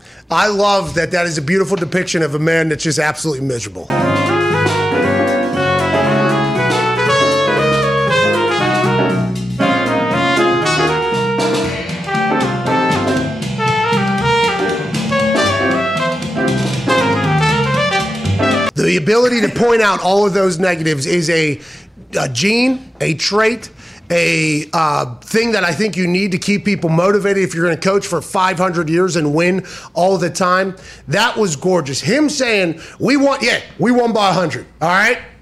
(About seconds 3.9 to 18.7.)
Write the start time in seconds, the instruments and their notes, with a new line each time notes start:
Already playing: alto saxophone C4, trumpet D#4
3.90 upright piano G#3 C4 D#4 F4
3.99 upright bass G#1, alto saxophone C#4, open hi-hat
4.03 trumpet F4
4.15 snare
4.26 alto saxophone F4, trumpet G#4, closed hi-hat
4.41 open hi-hat
4.50 upright bass G#1, alto saxophone G#4, open hi-hat
4.54 trumpet B4
4.65 alto saxophone F#4, trumpet A#4, snare, ride
4.90 upright bass F#1, upright piano B3 C#4 D4 F4, alto saxophone G#4, trumpet B4, open hi-hat
5.02 upright bass G1, alto saxophone G4, trumpet C#5, open hi-hat
5.17 upright piano B3 C#4 D4 F4
5.27 closed hi-hat
5.43 open hi-hat
5.53 upright bass F#1, alto saxophone C#4, trumpet F#4, open hi-hat
5.79 alto saxophone C#4, trumpet E4, closed hi-hat
5.93 upright piano A3 C#4 E4 G#4, open hi-hat
6.03 upright bass C#2, alto saxophone C#4, trumpet F#4, open hi-hat
6.18 upright piano A3 C#4 E4 G#4
6.28 alto saxophone E4, trumpet G#4, closed hi-hat
6.44 open hi-hat
6.55 upright bass B1, alto saxophone F#4, trumpet B4, open hi-hat
6.70 alto saxophone F#4, trumpet A4, snare, ride
6.95 alto saxophone G#4, trumpet B4, open hi-hat
7.05 upright bass F#1, alto saxophone A4, trumpet C#5, open hi-hat
7.20 upright piano A3 C#4 D#4 F#4
7.31 closed hi-hat
7.45 upright piano G#3 A#3 D#4 F4, alto saxophone G#4, trumpet B4, open hi-hat
7.56 upright bass C#2, alto saxophone A#4, trumpet D#5, open hi-hat
7.71 snare
7.82 alto saxophone A#4, trumpet C#5, closed hi-hat
7.97 open hi-hat
8.07 upright bass G#1, alto saxophone G#4, trumpet C5, open hi-hat
8.22 upright piano G#3 A#3 D#4 F4
8.33 alto saxophone F4, trumpet A#4, closed hi-hat
8.48 alto saxophone F4, trumpet G#4, open hi-hat
8.58 upright bass C2, alto saxophone D#4, trumpet F#4, open hi-hat
8.73 snare
8.83 upright bass C2, alto saxophone F#4, trumpet A#4, closed hi-hat
8.99 upright piano A3 C#4 D#4 F#4
9.09 upright bass B1, open hi-hat
9.35 closed hi-hat
9.50 open hi-hat
9.59 upright bass A#1, upright piano G#3 C4 C#4 F4, alto saxophone C#4, trumpet F4, open hi-hat
9.86 alto saxophone A#3, trumpet D#4, closed hi-hat
10.00 upright bass A1
10.11 upright bass F1, alto saxophone C#4, trumpet F4, open hi-hat
10.36 upright piano G#3 C4 C#4 F4, alto saxophone F4, trumpet G#4, closed hi-hat
10.51 upright bass A#2
10.61 upright bass D#2, alto saxophone D#4, trumpet F#4, open hi-hat
10.76 upright piano A#3 C#4 F4 F#4, alto saxophone F4, trumpet G#4
10.87 alto saxophone F#4, trumpet A#4, closed hi-hat
11.02 muted upright bass stroke, open hi-hat
11.12 upright bass C2, snare
11.38 upright piano A#3 D4 E4 A#4, snare
11.53 snare
11.63 upright bass F2, kick, crash
11.89 upright bass E2, hi-hat pedal, ride
12.04 trumpet G4, muted upright bass stroke, ride
12.14 upright bass D2, ride
12.29 upright piano C4 D4 G4 A4, trumpet A4
12.40 upright bass C2, trumpet F4, hi-hat pedal, ride
12.65 upright bass A1, upright piano C4 D#4 G4 A4, ride
12.69 trumpet A4
12.90 upright bass G1, hi-hat pedal, ride
12.96 trumpet F4
13.06 upright piano C4 E4 F#4 C5, snare
13.16 upright bass D2, ride
13.42 upright bass C2, hi-hat pedal, ride
13.59 trumpet A4
13.66 upright bass A#1, ride
13.85 trumpet A#4
13.92 upright bass C2, hi-hat pedal, ride
13.97 trumpet G4
14.07 ride
14.18 upright bass D2, trumpet A#4, ride
14.43 upright bass F2, hi-hat pedal, ride
14.49 trumpet G4
14.59 upright piano A#3 D4 F#4 G4, ride
14.68 upright bass E2, ride
14.76 upright bass D2
14.85 upright bass A#1
14.93 upright bass D2, snare, hi-hat pedal, ride
15.09 trumpet C#5, kick, ride
15.19 upright bass A2, ride
15.34 upright piano A3 C#4 E4 G4, trumpet D5, snare
15.44 upright bass G2, hi-hat pedal, ride
15.50 trumpet C#5
15.59 upright piano C4 E4 F4 G4, kick
15.70 upright bass F2, ride
15.75 trumpet E5
15.95 upright bass E2, hi-hat pedal, ride
16.00 trumpet C5
16.12 ride
16.22 upright bass D2, ride
16.36 upright piano C4 E4 F4 G4, kick
16.48 upright bass C2, hi-hat pedal, ride
16.56 snare
16.63 snare, ride
16.73 upright bass A#1, ride
16.87 upright piano C4 C#4 F4 G#4, trumpet C5, snare
16.98 upright bass G#1, trumpet A#4, hi-hat pedal, ride
17.13 trumpet G#4, ride
17.23 upright bass D#2, trumpet G4, ride
17.38 trumpet A4, ride
17.48 upright bass C#2, hi-hat pedal, ride
17.52 trumpet A#4
17.64 trumpet C5, ride
17.74 upright bass F2, trumpet D5, ride
17.88 trumpet G4, muted upright bass stroke
17.99 upright bass D2, hi-hat pedal, ride
18.15 ride
18.24 upright bass G2, ride
18.39 upright piano A3 C4 D4 G4, trumpet E5
18.50 upright bass A2, hi-hat pedal, ride
18.54 trumpet D5